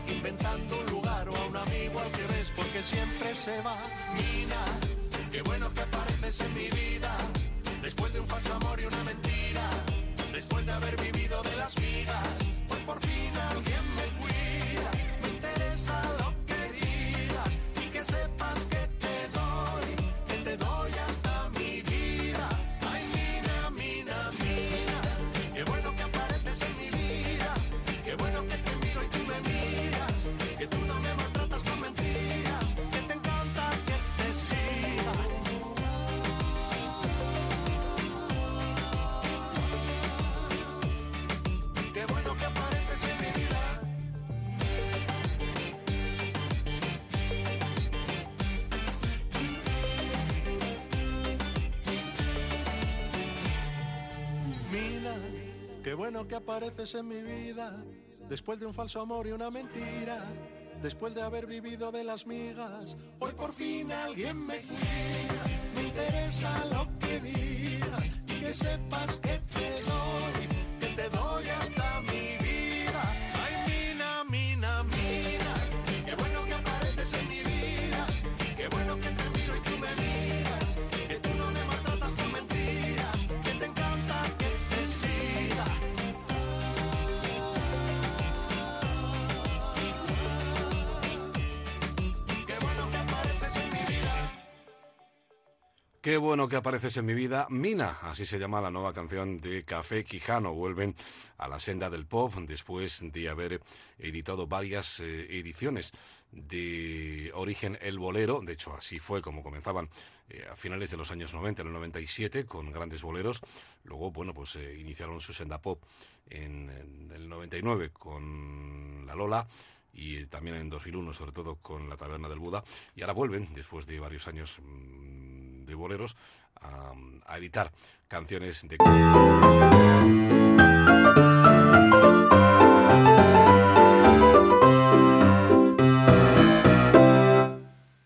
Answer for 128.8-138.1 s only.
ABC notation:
X:1
M:2/4
L:1/16
Q:"Swing 16ths" 1/4=104
K:C
V:1 name="Honky-tonk piano"
[Aa]2 [Bb]2 [cc'] [Gg] [Bb]2 | z4 [gg']2 [ff'] [dd']- | [dd']2 [ee']2 [ff'] [cc'] [dd']2 | [cc']2 [Aa]2 [Gg] [Aa] [Gg] [Aa] |
[Bb]2 [Aa]2 [Gg] [Bb] [dd'] [Bb] | [cc']8- | [cc']6 z2 | [C,G,EGce]2 z6 |]
V:2 name="Honky-tonk piano" clef=bass
E,,2 [E,G,C]2 E,,2 [_A,,,_A,,]2 | A,,2 [E,A,^C]2 E,,2 [E,A,C]2 | D,2 [F,A,D]2 A,,2 [F,A,D]2 | G,,2 [G,CE]2 C,2 [^F,,,^F,,]2 |
G,,2 [G,DF]2 D,,2 [G,DF]2 | C,2 [G,CE]2 G,,2 [G,CE]2 | C,2 [B,,,B,,]2 [A,,,A,,]2 [B,,,B,,]2 | z8 |]